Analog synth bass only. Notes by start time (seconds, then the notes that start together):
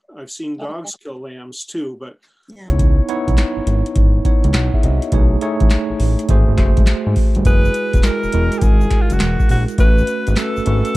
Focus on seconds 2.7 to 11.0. Already playing: C#2
3.28 B1
3.56 G#1
3.67 G#1
3.96 G#1
4.44 C#2
4.54 B1
4.83 C2
5.12 B1
5.61 A1
5.90 A1
6.00 A1
6.29 G#1
6.48 G#1
6.58 F#1
6.78 G#1
7.07 G#2
7.36 G1
7.46 F#1
7.94 E1
8.24 E1
8.34 E1
8.62 G#1
9.11 F#1
9.21 E1
9.50 A#1
9.78 A1
10.28 G#1
10.57 G#1
10.67 G#1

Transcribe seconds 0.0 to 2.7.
I've seen dogs okay. kill lambs too, but yeah.